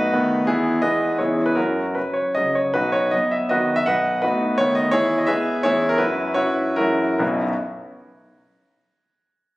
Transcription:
Already playing: B1 A3 B3 D#4 F#4 B4 D#5 F#5
0.13 D#3 A3 B3
0.47 E2 B3 E4 G#4
0.82 G#3 B3 G#4 B4 D#5
1.18 E2 E3 G#3 C#4 E4 G#4 C#5
1.46 B4
1.55 F#2 C#4 F#4 A#4
1.95 F#3 C#4 B4
2.14 C#5
2.35 C#3 F#3 C#4 D#5
2.55 C#5
2.74 B1 D#4 F#4 B4
2.92 C#5
3.11 F#3 B3 D#5
3.31 E5
3.49 D#3 F#3 B3 F#4 B4 D#5
3.76 E5
3.86 B1 B4 D#5 F#5
4.22 A3 B3 D#4 F#4 B4
4.58 D#3 A3 B3 C#5
4.75 D#5
4.91 E2 E4 G#4 C#5
5.18 D#5
5.26 G#3 B3 G#4 B4 E5
5.63 E2 E3 G#3 C#4 E4 G#4 C#5
5.89 A#4
5.98 F#2 E4 F#4 B4
6.34 F#3 C#4 E4 F#4 C#5
6.76 F#2 E3 G#3 C#4 E4 F#4 A#4
7.18 B1 F#2 F#3 B3 D#4 F#4 B4

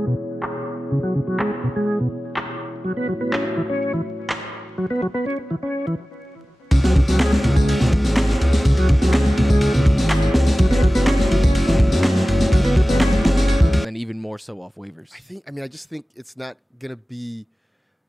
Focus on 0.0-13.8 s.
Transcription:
Already playing: B3 E4 G#4 C#5
0.07 B2
0.43 clap
0.91 C#3
1.03 F#3
1.15 C#3
1.27 F#3
1.39 G#3, clap
1.63 B2
1.76 G#3
2.00 B2
2.36 clap
2.84 F#3 A3 E4 F#4 C#5
2.97 B3
3.09 F#3
3.21 B3
3.33 C#4, clap
3.57 E3
3.69 C#4
3.93 E3
4.30 clap
4.78 F#3
4.90 B3
5.02 F#3
5.14 B3
5.26 C#4
5.50 E3
5.63 C#4
5.87 E3
6.71 C#2 C#3 B3 E4 G#4 C#5, kick, ride, tambourine
6.84 F#3, snare, tambourine
6.96 C#3, kick, ride
7.08 C#2 F#3, snare, tambourine
7.19 G#3, snare, clap, ride, tambourine
7.32 snare, tambourine, high conga
7.44 C#2 B2, ride
7.56 G#3, kick, tambourine
7.68 ride, tambourine
7.80 C#2 B2, snare, tambourine
7.92 kick, ride, high conga, low conga
8.04 G#1, snare, tambourine
8.16 snare, clap, ride, tambourine
8.29 snare, tambourine
8.41 C#2, ride
8.53 snare, tambourine, high conga
8.65 C#2 C#3, kick, ride, tambourine
8.77 F#3, ride, tambourine
8.89 C#3, kick, ride
9.01 C#2 F#3, snare, tambourine
9.13 G#3, snare, clap, ride, tambourine
9.25 ride, tambourine, high conga
9.37 C#2 B2, ride
9.50 G#3, kick, tambourine
9.61 ride, tambourine
9.74 C#2 B2, tambourine
9.86 kick, ride, high conga, low conga
9.98 G#1, snare, tambourine
10.10 clap, tambourine
10.22 tambourine
10.34 C#2, snare, ride
10.46 snare, tambourine, high conga
10.58 F#1 F#3 A3 F#4, kick, ride, tambourine
10.71 B3, snare, tambourine
10.82 F#3, kick, ride
10.95 F#1 B3, snare, tambourine
11.06 C#4, snare, clap, ride, tambourine
11.19 snare, tambourine, high conga
11.31 F#1 E3, ride
11.43 C#4, kick, tambourine
11.55 ride, tambourine
11.68 F#1 E3, snare, tambourine
11.79 kick, ride, high conga, low conga
11.92 F#2, snare, tambourine
12.04 snare, clap, ride, tambourine
12.16 snare, tambourine
12.28 F#1, ride
12.40 snare, tambourine, high conga
12.52 F#1 F#3 G#4, kick, ride, tambourine
12.64 B3, ride, tambourine
12.76 F#3, kick, ride
12.89 F#1 B3, snare, tambourine
13.00 C#4, snare, clap, ride, tambourine
13.12 ride, tambourine, high conga
13.25 F#1 E3, snare, ride
13.37 C#4, snare, tambourine
13.48 ride, tambourine
13.60 C#2 E3, kick, tambourine
13.73 ride, high conga, low conga

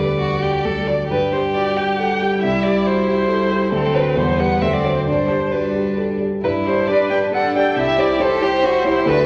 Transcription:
Already playing: D2 G3 B4 D5
0.00 G4
0.20 F#4
0.42 G4
0.65 D2 F#3 A4
0.87 F#4 D5
1.10 G2 G3 G4 B4
1.32 G4 C5
1.53 F#4 D5
1.76 G4 G5
1.98 A4 F#5
2.20 G4 G5
2.42 C2 E4 E5
2.63 G4 D5
2.85 F#4 C5
3.07 G4
3.28 A4
3.51 G4
3.72 D2 F#3 C4 A4
3.94 F#4 B4 C5
4.16 E2 G3 B3 C5
4.38 G4 B4 F#5
4.61 D2 F#3 C4 E5
4.73 D5
4.84 F#4 C5
4.95 C5
5.05 G2 G3 D4 C5
5.28 G4
5.51 G3 D4 F#4 B4
5.75 G4
5.97 A4
6.21 G4
6.43 G2 E4 B4
6.66 D4 G4 C5 D5
6.87 D4 G4 B4 D5
7.10 D4 G4 D5 G5
7.32 D4 G4 A4 D5 F#5
7.55 D4 G4 D5 G5
7.76 C2 E4 G4 E5
7.97 E4 G4 C5 D5
8.20 E4 G4 A4 C5
8.41 E4 G4 C5
8.63 E4 F#4 G4 C5
8.85 E4 G4 C5
9.06 D2 D4 F#4 B4

